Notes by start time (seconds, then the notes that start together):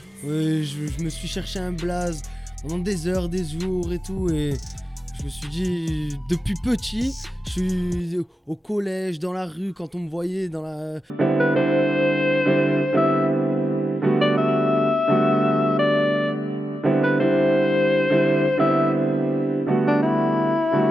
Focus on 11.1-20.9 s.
11.19 D3 G3 B3 C4 E4
11.40 B4
11.55 D3 G3 C4 E4 C5
12.45 D3 G3 C4 E4
12.93 D3 G3 B3 C4 E4
12.97 E5
14.02 D3 G3 A3 B3 F#4
14.21 D5
14.38 E5
15.08 D3 G3 A3 B3 F#4
15.79 D5
16.84 D3 G3 B3 C4 E4
17.04 B4
17.19 D3 G3 C4 E4 C5
18.10 D3 G3 C4 E4
18.58 D3 G3 B3 C4 E4 E5
19.66 D3 G3 A3 B3 F#4
19.87 D4
20.03 E4
20.72 D3 G3 A3 B3 F#4